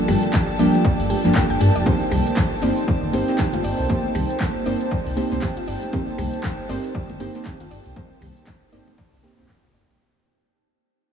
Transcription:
Already playing: F3 G3 A#3 D4 F4 G4 A4 D5 G5 A5
0.08 G1 G3, closed hi-hat, open hi-hat, low conga
0.23 closed hi-hat, shaker
0.33 kick, snare, clap, closed hi-hat, muted conga, shaker
0.49 shaker
0.59 D1 F3 G3 A#3 D4 G4 D5, closed hi-hat, open hi-hat
0.74 closed hi-hat, muted conga, shaker
0.85 D5, kick, closed hi-hat, shaker
0.99 G1, open hi-hat, shaker
1.10 G4, closed hi-hat, open hi-hat, high conga
1.24 G1 F3 G3 A#3 D4 G4, snare, closed hi-hat, muted conga, shaker
1.35 G5, kick, snare, clap, closed hi-hat, shaker
1.50 G1 G5, shaker
1.60 G2 G4, closed hi-hat, open hi-hat, muted conga
1.76 F1 D5, closed hi-hat, shaker
1.85 A#3 C4 D#4 G4 C5 G5, kick, closed hi-hat, shaker
2.01 closed hi-hat, shaker
2.12 C2 G3, closed hi-hat, open hi-hat, low conga
2.26 closed hi-hat, muted conga, shaker
2.37 kick, snare, clap, closed hi-hat, shaker
2.53 shaker
2.62 G1 A#3 C4 D#4 G4 C5 D5, closed hi-hat, open hi-hat, muted conga
2.78 closed hi-hat, shaker
2.88 D5, kick, closed hi-hat, shaker
2.98 C5
3.03 low conga, shaker
3.13 G1 A#3 C4 D#4 G4 C5, closed hi-hat, open hi-hat, muted conga
3.28 A#3 C4 D#4 G4 C5, snare, closed hi-hat, shaker
3.38 G4, kick, snare, clap, closed hi-hat, shaker
3.53 F4, snare, muted conga, low conga, shaker
3.64 G1 D5, closed hi-hat, open hi-hat
3.79 C2, open hi-hat, shaker
3.89 A#3 C4 D#4 G4 C5, kick, closed hi-hat, shaker
4.04 muted conga, shaker
4.15 C2 G3, closed hi-hat, open hi-hat, low conga
4.30 closed hi-hat, shaker
4.40 kick, snare, clap, closed hi-hat, muted conga, shaker
4.56 shaker
4.65 G1 A#3 C4 D#4 G4 C5 D5, closed hi-hat, open hi-hat
4.81 closed hi-hat, shaker
4.91 D5, kick, closed hi-hat, muted conga, shaker
5.06 C2, open hi-hat, shaker
5.16 A#3 C4 D#4 G4 C5, closed hi-hat, open hi-hat, high conga
5.31 C2 A#3 C4 D#4 G4 C5, snare, closed hi-hat, muted conga, shaker
5.42 G4, kick, snare, clap, closed hi-hat, shaker
5.57 F4, shaker
5.68 G1 D5, closed hi-hat, open hi-hat
5.82 closed hi-hat, muted conga, shaker
5.92 A#3 C4 D#4 G4 C5, kick, closed hi-hat, shaker
6.08 closed hi-hat, shaker
6.18 C2 G3, closed hi-hat, open hi-hat, muted conga, low conga
6.33 closed hi-hat, shaker
6.44 kick, snare, clap, closed hi-hat, shaker
6.59 shaker
6.69 G1 A#3 C4 D#4 G4 C5 D5, closed hi-hat, open hi-hat, muted conga
6.84 closed hi-hat, shaker
6.95 D5, kick, closed hi-hat, shaker
7.10 muted conga, low conga, shaker
7.20 G1 A#3 C4 D#4 G4 C5, closed hi-hat, open hi-hat
7.34 A#3 C4 D#4 G4 C5, snare, closed hi-hat, shaker
7.45 G4, kick, snare, clap, closed hi-hat, shaker
7.60 F4, snare, muted conga, low conga, shaker
7.71 G1 D5, closed hi-hat, open hi-hat
7.86 C2, open hi-hat, shaker
7.95 A#3 C4 D#4 G4 C5, kick, closed hi-hat, muted conga, shaker
8.12 shaker
8.21 C2 G3, closed hi-hat, open hi-hat, low conga
8.37 closed hi-hat, shaker
8.47 kick, snare, clap, closed hi-hat, muted conga, shaker
8.63 shaker
8.72 G1 A#3 C4 D#4 G4 C5 D5, closed hi-hat, open hi-hat
8.87 closed hi-hat, muted conga, shaker
8.98 D5, kick, snare, closed hi-hat, shaker
9.13 C2, open hi-hat, shaker
9.23 A#3 C4 D#4 G4 C5, closed hi-hat, open hi-hat, high conga
9.38 C2 A#3 C4 D#4 G4 C5, closed hi-hat, muted conga, shaker
9.49 G4, kick, clap, closed hi-hat, shaker
9.64 C2 F4, snare, shaker
9.74 G1 D5, closed hi-hat, open hi-hat, muted conga
9.89 A#1, closed hi-hat, shaker

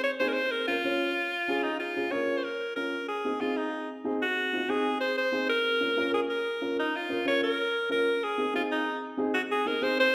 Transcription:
0.04 C#5
0.20 C4 D#4 G#4 C5
0.28 A#4
0.33 C5
0.51 A#4
0.67 C#4 F4 A#4
0.84 C#4 F4 C#5
1.48 C#4 F4 G#4
1.63 D#4
1.80 F4
1.96 C#4 F4 G#4
2.12 C#4 F4 A#4 C#5
2.37 C5
2.44 A#4
2.76 C#4 F4 A#4
3.08 G#4
3.25 C4 D#4 G#4
3.40 C4 D#4 F4 G#4
3.57 D#4
4.04 C4 D#4 G#4
4.22 F#4
4.53 C4 D#4 F4
4.68 C4 D#4 G#4
5.01 C5
5.18 C5
5.32 C4 D#4 G#4
5.49 A#4
5.81 C#4 F4 A#4
5.97 C#4 F4 A#4
6.14 G#4
6.30 A#4
6.62 C#4 F4 A#4
6.79 D#4
6.96 F4
7.09 C#4 F4 A#4
7.25 C#4 F4 A#4 C#5
7.43 A#4
7.89 C#4 F4 A#4
8.24 G#4
8.38 C4 D#4 G#4
8.54 C4 D#4 F4 G#4
8.72 D#4
9.17 C4 D#4 G#4
9.34 F#4
9.51 G#4
9.66 C4 D#4 G#4 A#4
9.81 C4 D#4 G#4 C5
10.00 C5

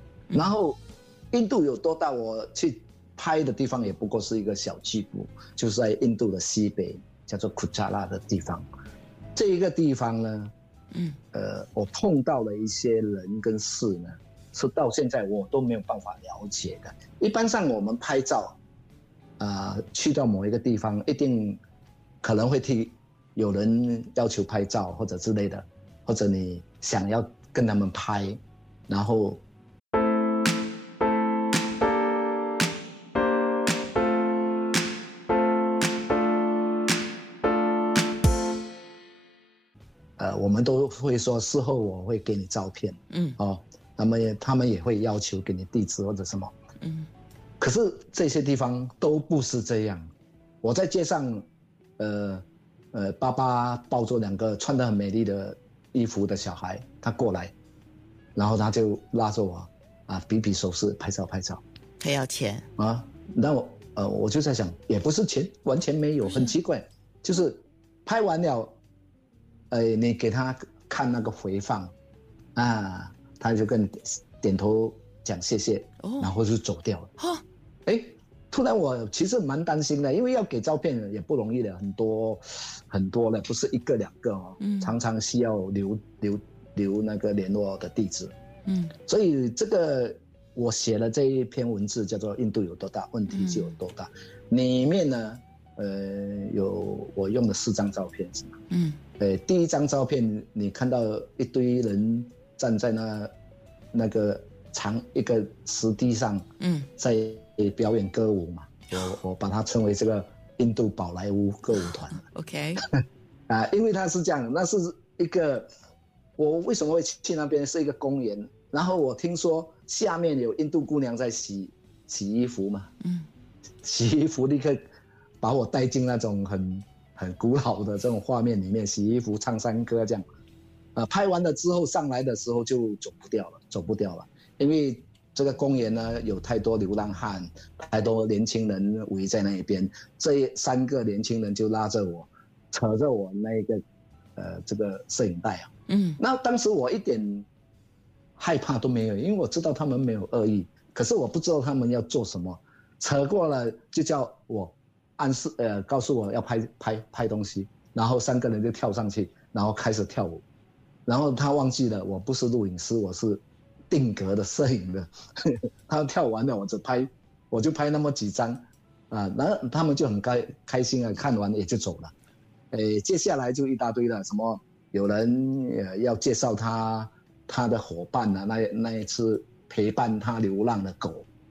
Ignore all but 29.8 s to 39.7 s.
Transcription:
29.93 A3 C4 E4 A4
30.47 snare, clap
31.01 A3 C4 E4 A4
31.54 snare, clap
31.81 A#3 D4 G4 A4
32.61 snare, clap
33.15 A#3 D4 G4 C5
33.68 snare, clap
33.95 A3 C4 F4 A4
34.75 snare, clap
35.29 A3 C4 F4 A4
35.83 snare, clap
36.10 A3 D4 F4 A4
36.90 snare, clap
37.44 A3 D4 F4 A4
37.97 snare, clap
38.24 A3 C4 F4 A4, kick, crash

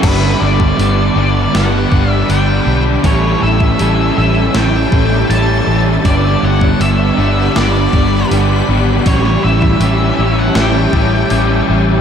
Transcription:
0.01 G1 G2 D3 G3 B3 D4 G4 B4 D5 B5, kick, open hi-hat, crash
0.39 G1 B3 D4 G4 D5
0.60 kick
0.76 G1 D3 G3 B3 D4 G4, open hi-hat
1.14 G1 B3 D4 G4
1.19 D5
1.52 G1 G2 D3 G3 B3 D4 G4 F#5, snare, open hi-hat
1.90 G1 B3 D4 G4, kick
2.12 E5
2.27 G1 D3 G3 B3 D4 G4 G5, open hi-hat
2.64 B1 B3 D4 G4
3.03 A1 A2 E3 G3 C#4 G4 A4 C#5 E5 A5, kick, open hi-hat
3.07 E4
3.40 A1 G3 C#4 A4 E5
3.60 kick
3.78 A1 E3 G3 C#4 A4, open hi-hat
3.83 E4
4.16 A1 G3 C#4 E4 A4 E5
4.55 A1 A2 E3 G3 C#4 E4 A4 G5, snare, open hi-hat
4.91 A1 G3 C#4 A4, kick
5.30 A1 E3 G3 C#4 E4 A4 A5, open hi-hat
5.66 A1 G3 C#4 A4
6.04 G1 G2 D3 G3 B3 D4 G4 D5 F#5 B5, kick, open hi-hat
6.43 G1 G3 B3 D4 G4 F#5
6.61 kick
6.79 G1 D3 G3 B3 D4 G4 E5, open hi-hat
7.16 G1 G3 B3 D4 G4
7.55 G1 G2 D3 G3 B3 D4 G4 D5, snare, open hi-hat
7.92 G1 G3 B3 D4 G4, kick
8.30 G1 D3 G3 B3 D4 G4, open hi-hat
8.68 G#1 G3 B3 D4 G4
9.05 A1 A2 E3 G3 C#4 E4 G4 C#5 E5 A5, kick, open hi-hat
9.25 snare
9.42 A1 G3 C#4 G4 E5
9.62 kick
9.80 A1 E3 G3 C#4 G4, open hi-hat
9.84 E4
10.18 A1 G3 C#4 E4 G4
10.39 F#5
10.54 A1 A2 E3 G3 C#4 G4 G5, snare, open hi-hat
10.60 E4
10.92 A1 G3 C#4 G4, kick
11.28 A1 E3 G3 C#4 G4, open hi-hat
11.34 E4
11.67 A1 G3 C#4 G4

